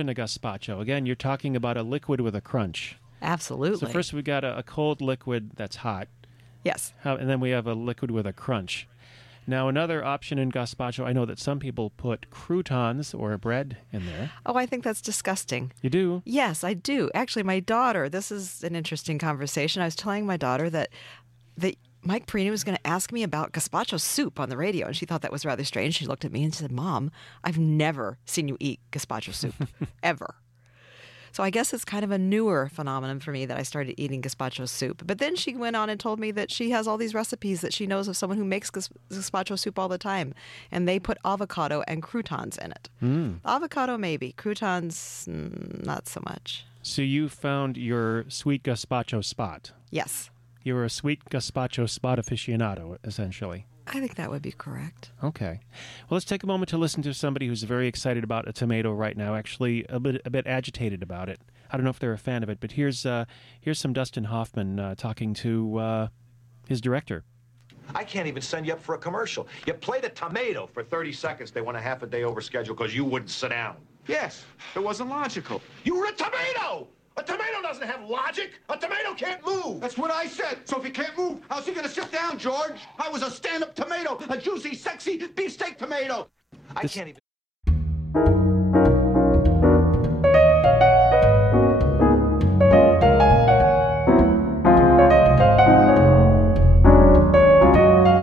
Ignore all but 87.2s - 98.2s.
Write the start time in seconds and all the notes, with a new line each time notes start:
87.67 D#2
88.14 D#4 E4 G#4 A#4
88.26 F#2
88.73 C#4 D#4 F4 A#4
88.85 B1
89.14 C#4 D#4 F4 A#4
89.34 D#2
89.45 E2
89.62 B3 D4 F#4 A#4
89.93 A#2
90.04 D#2
90.24 C#5
90.34 D#5
90.64 A#1 C#5 F5
90.81 F#5
91.12 B4 D#5
91.22 G#1
91.52 A#3 B3 C#4 F#4
91.70 muted upright bass stroke
91.81 C#2
91.99 A#3 B3 D#4 G#4
92.41 F#2
92.61 C#5
92.70 F2 G#3 A#3 C#4 F4 D#5
93.01 C#2 A#4 F5
93.20 G#5
93.30 A#2
93.48 C#5 F#5
93.60 D#2
94.07 F#3 B3 C4 E4
94.19 D2
94.65 F3 G#3 C4 F4
94.77 C#2
94.99 C#5
95.10 D#5
95.26 C2
95.37 G#1 C5 F5
95.58 F#5
95.66 F3 G#3 C4 D#4
95.88 G#4 C#5
95.96 F1
96.56 E1
96.84 F#3 G#3 C#4 D4
97.15 D#2
97.34 C#5
97.61 C#2 F#3 G#3 C#4 F4
97.74 F#2 D#5
97.78 F#4
98.05 F5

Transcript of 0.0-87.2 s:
in a gazpacho. Again, you're talking about a liquid with a crunch. Absolutely. So first we've got a, a cold liquid that's hot. yes. How, and then we have a liquid with a crunch. Now, another option in gazpacho, I know that some people put croutons or bread in there. Oh, I think that's disgusting. You do? Yes, I do. Actually, my daughter, this is an interesting conversation. I was telling my daughter that that Mike Perino was going to ask me about gazpacho soup on the radio, and she thought that was rather strange. She looked at me and she said, Mom, I've never seen you eat gazpacho soup, ever. So I guess it's kind of a newer phenomenon for me that I started eating gazpacho soup. But then she went on and told me that she has all these recipes that she knows of someone who makes gaz- gazpacho soup all the time, and they put avocado and croutons in it. Avocado maybe, croutons mm, not so much. So you found your sweet gazpacho spot. Yes. You were a sweet gazpacho spot aficionado, essentially. I think that would be correct. Okay. Well, let's take a moment to listen to somebody who's very excited about a tomato right now. Actually, a bit a bit agitated about it. I don't know if they're a fan of it, but here's uh, here's some Dustin Hoffman uh, talking to uh, his director. I can't even send you up for a commercial. You played a tomato for 30 seconds. They went a half a day over schedule because you wouldn't sit down. Yes, it wasn't logical. You were a tomato! A tomato doesn't have logic. A tomato can't move. That's what I said. So if he can't move, how's he gonna sit down, George? I was a stand-up tomato, a juicy, sexy beefsteak tomato. I This, can't even.